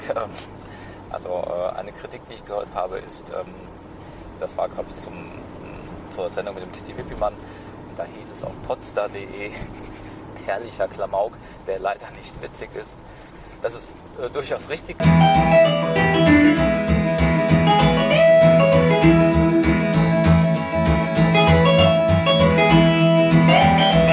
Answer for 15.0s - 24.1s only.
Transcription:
15.02 E1 E2 B2 E3 G#3 B3 E4
15.20 E3 G#3 B3 E4 G5, muted upright bass stroke
15.33 B1 E2 B2 E3 G#3 B3 E4
15.51 E3 G#3 B3 E4 E5, muted upright bass stroke
15.64 D2 E3 G#3 B3 E4 D5
15.82 B1 E3 G#3 B3 E4 B4
15.95 G#1 E2 B2 E3 G#3 B3 E4 G4
16.12 E3 G#3 B3 E4, muted upright bass stroke
16.25 E1 E2 B2 E3 G#3 B3 D4 E4
16.42 E3 G#3 B3 E4, muted upright bass stroke
16.55 B1 E2 B2 E3 G#3 B3 E4
16.74 E3 G#3 B3 E4, muted upright bass stroke
16.87 D2 E3 G#3 B3 E4
17.04 E3 G#3 B3 E4, muted upright bass stroke
17.18 C#2 E2 B2 E3 G#3 B3 E4
17.36 E3 G#3 B3 E4, muted upright bass stroke
17.48 E1 E2 B2 E3 G#3 B3 E4
17.66 E3 G#3 B3 E4 G#4, muted upright bass stroke
17.79 B1 E2 B2 E3 G#3 B3 E4 B4
17.97 E3 G#3 B3 E4 C#5, muted upright bass stroke
18.10 D2 E3 G#3 B3 E4 E5
18.27 B1 E3 G#3 B3 E4
18.40 G#1 E2 B2 E3 G#3 B3 E4
18.58 E3 G#3 B3 E4 C#5, muted upright bass stroke
18.71 E1 E2 B2 E3 G#3 B3 E4 B4
18.89 E3 G#3 B3 E4 G#4, muted upright bass stroke
19.01 B1 E2 B2 E3 G#3 B3 E4
19.18 E3 G#3 B3 E4, muted upright bass stroke
19.31 D2 E3 G#3 B3 E4
19.49 E3 G#3 B3 E4, muted upright bass stroke
19.62 C#2 E2 B2 E3 G#3 B3 E4
19.80 E3 G#3 B3 E4, muted upright bass stroke
19.93 A1 A2 E3 A3 C#4 E4
20.11 A3 C#4 E4, muted upright bass stroke
20.24 E2 A2 E3 A3 C#4 E4
20.42 A3 C#4 E4, muted upright bass stroke
20.54 F#2 E3 A3 C#4 E4
20.72 E2 A3 C#4 E4
20.85 C#2 A2 E3 A3 C#4 E4
21.02 A3 C#4 E4, muted upright bass stroke
21.15 A1 A2 E3 A3 C#4 E4
21.33 A3 C#4 E4 G#4, muted upright bass stroke
21.46 E2 A2 E3 A3 C#4 E4 B4
21.64 A3 C#4 E4 C#5, muted upright bass stroke
21.77 F#2 E3 A3 C#4 E4 E5
21.95 A3 C#4 E4, muted upright bass stroke
22.08 F#2 A2 E3 A3 C#4 E4
22.25 A3 C#4 E4 C#5, muted upright bass stroke
22.38 E1 E2 B2 E3 G#3 B3 E4 B4
22.56 E3 G#3 B3 E4 G#4, muted upright bass stroke
22.68 B1 E2 B2 E3 G#3 B3 E4
22.86 E3 G#3 B3 E4, muted upright bass stroke
22.99 D2 E3 G#3 B3 E4
23.17 B1 E3 G#3 B3 E4
23.30 G#1 E2 B2 E3 G#3 B3 E4
23.47 E3 G#3 B3 E4 D5 G5, muted upright bass stroke
23.60 E1 E2 B2 E3 G#3 B3 E4 D5 G5
23.78 E3 G#3 B3 E4 D5 G5, muted upright bass stroke
23.90 B1 E2 B2 E3 G#3 B3 E4 B4 E5
24.08 B3 E4 B4 E5, muted upright bass stroke

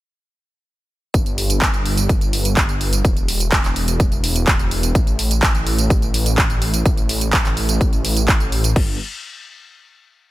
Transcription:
1.14 G1, kick, closed hi-hat, tambourine
1.26 closed hi-hat, tambourine
1.38 open hi-hat
1.50 closed hi-hat, tambourine
1.62 kick, clap, closed hi-hat, tambourine
1.74 closed hi-hat, tambourine
1.86 open hi-hat
1.97 closed hi-hat, tambourine
2.09 kick, closed hi-hat, tambourine
2.21 closed hi-hat, tambourine
2.33 open hi-hat
2.45 closed hi-hat, tambourine
2.57 kick, clap, closed hi-hat, tambourine
2.69 closed hi-hat, tambourine
2.81 open hi-hat
2.93 closed hi-hat, tambourine
3.05 E1, kick, closed hi-hat, tambourine
3.17 closed hi-hat, tambourine
3.28 open hi-hat
3.40 closed hi-hat, tambourine
3.52 kick, clap, closed hi-hat, tambourine
3.64 clap, closed hi-hat, tambourine
3.76 open hi-hat
3.88 closed hi-hat, tambourine
4.00 kick, closed hi-hat, tambourine
4.12 closed hi-hat, tambourine
4.24 open hi-hat
4.36 closed hi-hat, tambourine
4.47 kick, clap, closed hi-hat, tambourine
4.59 closed hi-hat, tambourine
4.71 open hi-hat
4.83 closed hi-hat, tambourine
4.95 A1, kick, closed hi-hat, tambourine
5.07 closed hi-hat, tambourine
5.19 open hi-hat
5.31 closed hi-hat, tambourine
5.43 kick, clap, closed hi-hat, tambourine
5.55 closed hi-hat, tambourine
5.67 open hi-hat
5.79 closed hi-hat, tambourine
5.90 kick, closed hi-hat, tambourine
6.02 closed hi-hat, tambourine
6.14 open hi-hat
6.26 closed hi-hat, tambourine
6.38 kick, clap, closed hi-hat, tambourine
6.50 closed hi-hat, tambourine
6.62 open hi-hat
6.74 closed hi-hat, tambourine
6.86 A1, kick, closed hi-hat, tambourine
6.97 closed hi-hat, tambourine
7.09 open hi-hat
7.21 closed hi-hat, tambourine
7.33 kick, clap, closed hi-hat, tambourine
7.45 clap, closed hi-hat, tambourine
7.57 open hi-hat
7.69 closed hi-hat, tambourine
7.81 kick, closed hi-hat, tambourine
7.93 closed hi-hat, tambourine
8.05 open hi-hat
8.17 closed hi-hat, tambourine
8.28 kick, clap, closed hi-hat, tambourine
8.40 closed hi-hat, tambourine
8.52 open hi-hat
8.64 closed hi-hat, tambourine
8.76 G1, kick, crash

